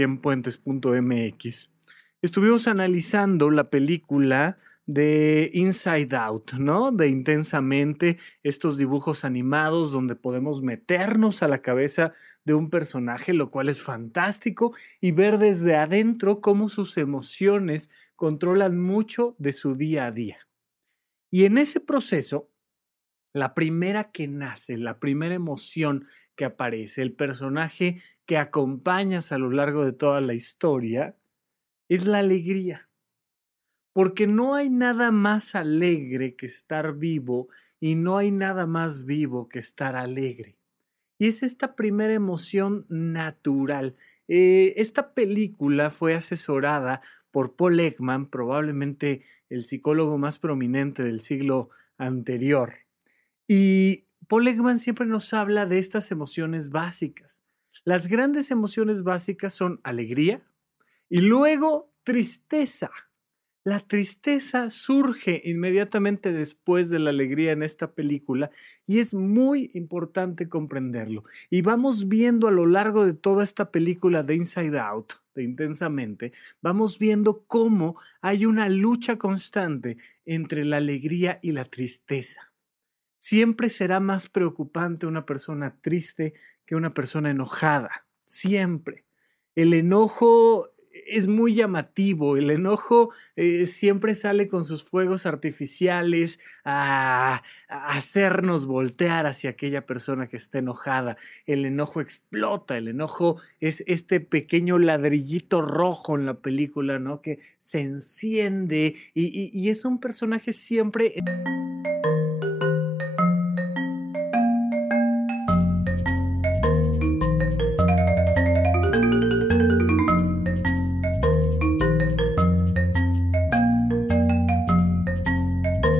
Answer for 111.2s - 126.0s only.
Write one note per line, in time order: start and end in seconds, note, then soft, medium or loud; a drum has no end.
111.27 111.84 C5 medium
111.46 111.84 C4 medium
111.85 112.23 D5 medium
112.04 112.42 D#3 medium
112.04 112.61 A#4 medium
112.42 112.60 G4 medium
112.61 112.99 D#3 medium
112.61 113.18 G4 medium
113.00 113.38 C5 medium
113.18 113.57 F3 medium
113.57 114.15 C5 medium
113.76 114.14 C4 medium
114.15 114.53 D5 medium
114.33 114.72 A#3 medium
114.33 114.91 F5 medium
114.72 114.90 D5 medium
114.91 115.29 A#3 medium
114.91 115.48 D5 medium
115.29 115.67 G5 medium
115.48 115.81 F1 loud
115.48 115.87 F3 medium
115.48 shaker medium
115.58 shaker soft
115.86 116.03 F1 medium
115.86 116.44 C5 medium
115.97 shaker soft
116.06 116.63 F1 medium
116.06 116.44 C4 medium
116.06 shaker medium
116.17 shaker soft
116.44 116.82 D#5 medium
116.54 shaker soft
116.63 117.12 D#2 loud
116.63 117.01 D#3 medium
116.63 117.21 A#4 medium
116.63 shaker medium
116.73 shaker soft
116.83 shaker soft
116.93 shaker soft
117.01 117.59 D#4 medium
117.01 shaker soft
117.21 117.70 A#1 medium
117.21 117.59 D#3 medium
117.21 shaker soft
117.40 117.97 C5 medium
117.51 shaker soft
117.60 117.97 A#4 medium
117.78 118.11 F2 loud
117.78 118.17 F3 medium
117.78 shaker medium
117.88 118.06 F5 medium
117.88 shaker soft
117.98 118.15 D#5 medium
118.07 118.25 D5 medium
118.17 118.33 F2 medium
118.17 118.35 D#5 medium
118.26 118.44 D5 medium
118.26 shaker soft
118.36 118.93 F2 medium
118.36 118.74 C4 medium
118.36 118.54 C5 medium
118.36 shaker medium
118.46 118.63 D5 medium
118.46 shaker soft
118.55 118.73 D#5 medium
118.65 118.82 F5 medium
118.74 118.92 F4 medium
118.83 119.01 G4 medium
118.83 shaker soft
118.93 119.42 A#1 loud
118.93 119.31 A#3 medium
118.93 119.11 A4 medium
118.93 shaker medium
119.03 119.20 F4 medium
119.12 119.30 G4 medium
119.12 shaker soft
119.21 119.39 A4 medium
119.21 shaker soft
119.31 119.49 G4 medium
119.31 shaker soft
119.41 119.59 A4 medium
119.50 119.99 F2 medium
119.50 119.88 A#3 medium
119.50 119.68 A#4 medium
119.50 shaker medium
119.60 119.78 A4 medium
119.70 119.87 G4 medium
119.79 119.97 F4 medium
119.79 shaker soft
119.89 120.06 D#4 medium
119.99 120.16 D4 medium
120.07 120.40 F1 loud
120.07 120.46 F3 loud
120.07 shaker medium
120.18 shaker soft
120.45 120.62 F1 medium
120.45 121.03 C5 medium
120.56 shaker soft
120.65 121.23 F1 medium
120.65 121.03 C4 medium
120.65 shaker medium
120.75 shaker soft
121.03 121.42 D#5 medium
121.13 shaker soft
121.23 121.71 D#2 loud
121.23 121.61 D#3 medium
121.23 121.80 A#4 medium
121.23 shaker medium
121.32 shaker soft
121.41 shaker soft
121.51 shaker soft
121.61 122.18 D#4 medium
121.61 shaker soft
121.80 122.29 A#1 medium
121.80 122.19 D#3 medium
121.80 122.38 G4 medium
121.80 shaker medium
122.00 122.57 C5 medium
122.09 shaker soft
122.19 122.57 A#4 medium
122.37 122.70 F2 loud
122.37 122.76 F3 medium
122.37 shaker medium
122.66 shaker soft
122.75 122.92 F2 medium
122.75 123.33 C5 medium
122.94 123.52 F2 medium
122.94 123.33 C4 medium
122.94 shaker medium
123.14 shaker soft
123.34 123.72 D#5 medium
123.52 124.01 A#1 medium
123.52 123.91 A#3 medium
123.52 124.10 F5 medium
123.52 shaker medium
123.90 124.48 A#4 medium
124.09 124.59 F2 medium
124.09 124.49 A#3 medium
124.09 124.68 D5 medium
124.09 shaker medium
124.30 124.87 G5 medium
124.49 124.87 F5 medium
124.67 125.00 F1 loud
124.67 125.07 F3 medium
124.67 shaker medium
124.78 shaker soft
125.06 125.22 F1 medium
125.06 125.64 C5 medium
125.16 shaker soft
125.25 125.83 F1 medium
125.25 125.64 C4 medium
125.25 shaker medium
125.36 shaker soft
125.64 125.99 D#5 medium
125.74 shaker soft
125.83 125.99 D#2 loud
125.83 125.99 D#3 medium
125.83 125.99 A#4 medium
125.83 shaker medium
125.93 shaker soft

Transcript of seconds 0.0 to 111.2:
en puentes.mx, estuvimos analizando la película de Inside Out, ¿no? De intensamente estos dibujos animados donde podemos meternos a la cabeza de un personaje, lo cual es fantástico, y ver desde adentro cómo sus emociones controlan mucho de su día a día. Y en ese proceso, la primera que nace, la primera emoción que aparece, el personaje que acompañas a lo largo de toda la historia, es la alegría. Porque no hay nada más alegre que estar vivo y no hay nada más vivo que estar alegre. Y es esta primera emoción natural. Eh, esta película fue asesorada por Paul Ekman, probablemente el psicólogo más prominente del siglo anterior. Y Paul siempre nos habla de estas emociones básicas. Las grandes emociones básicas son alegría y luego tristeza. La tristeza surge inmediatamente después de la alegría en esta película y es muy importante comprenderlo. Y vamos viendo a lo largo de toda esta película de Inside Out, de Intensamente, vamos viendo cómo hay una lucha constante entre la alegría y la tristeza. Siempre será más preocupante una persona triste que una persona enojada. Siempre. El enojo es muy llamativo. El enojo eh, siempre sale con sus fuegos artificiales a, hacernos voltear hacia aquella persona que está enojada. El enojo explota, el enojo es este pequeño ladrillito rojo en la película, ¿no? Que se enciende y, es un personaje siempre